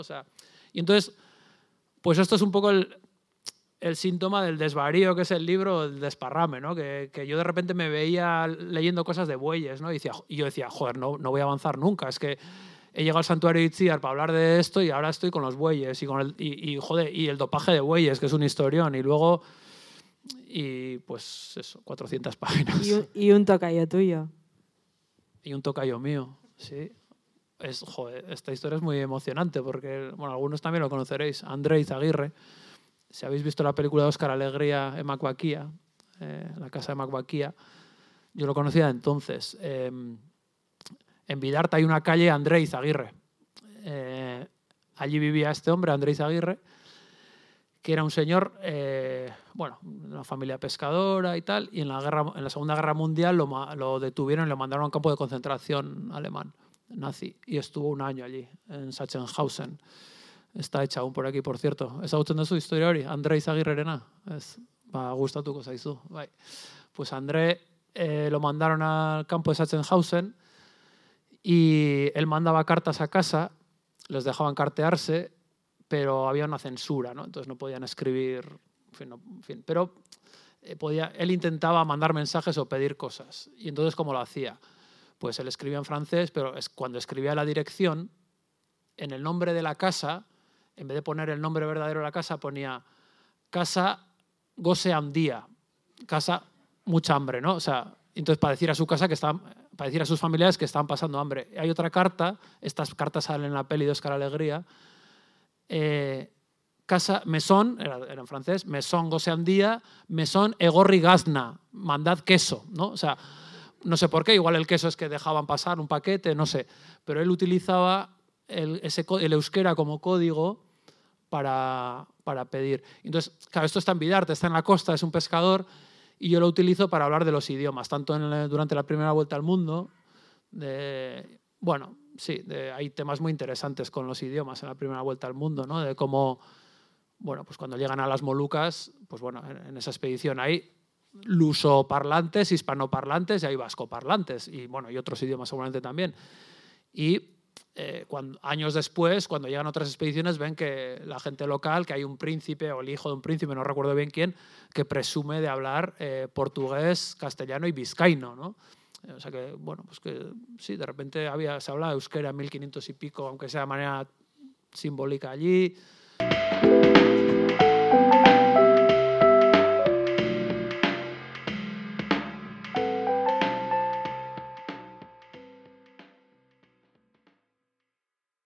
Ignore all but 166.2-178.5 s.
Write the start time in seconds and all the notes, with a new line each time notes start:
Already playing: E5
166.20 ride
166.31 G1, kick, ride, shaker
166.51 snare, shaker
166.62 A3 C4 E4 G4 A4, kick, shaker
166.71 B4
166.83 muted upright bass stroke, kick, snare, ride, high conga, shaker
166.95 B1, snare, hi-hat pedal, ride, shaker
167.17 shaker
167.28 A#1, high conga, low conga, shaker
167.49 ride, shaker
167.59 A1 A4 F#5, kick, ride
167.91 G3 B3 C4 B4 G5
168.11 C5 A5, muted upright bass stroke, ride
168.24 B1 B4 G5, snare, hi-hat pedal, ride
168.56 G4 E5
168.77 ride
168.89 C2, kick, ride
169.21 C3 G3 B3 G4 E5, kick
169.41 muted upright bass stroke, ride
169.54 G2, snare, hi-hat pedal, ride
169.79 C#5
169.85 C2 F4 D5, kick
170.07 ride
170.18 B1 D3 F3 A3, kick, ride
170.50 kick
170.71 muted upright bass stroke, ride
170.83 F1, snare, hi-hat pedal, ride
171.35 ride
171.47 E2 D3 F#3 G#3, kick, ride
171.99 muted upright bass stroke, kick, ride
172.11 D2, snare, hi-hat pedal, ride
172.45 A#1
172.64 ride
172.75 A1 G3 C4 A4 B4 F#5, kick, ride
173.07 B4 G5
173.26 C5 A5, muted upright bass stroke, ride
173.41 B1, snare, hi-hat pedal, ride
173.71 C5 A5
173.93 ride
174.05 C2, kick, ride
174.37 kick
174.57 muted upright bass stroke, ride
174.69 B1, snare, hi-hat pedal, ride
175.02 A#1, kick
175.22 ride
175.33 A1 G3 C4 B4, kick, ride
175.66 kick
175.86 muted upright bass stroke, ride
175.99 D2, snare, hi-hat pedal, ride
176.32 C2
176.51 ride
176.63 B1, kick, ride
176.83 snare
176.95 C3 G3 A3, kick
177.14 muted upright bass stroke, kick, snare, ride
177.27 A1, snare, hi-hat pedal, ride
177.61 A#1
177.80 ride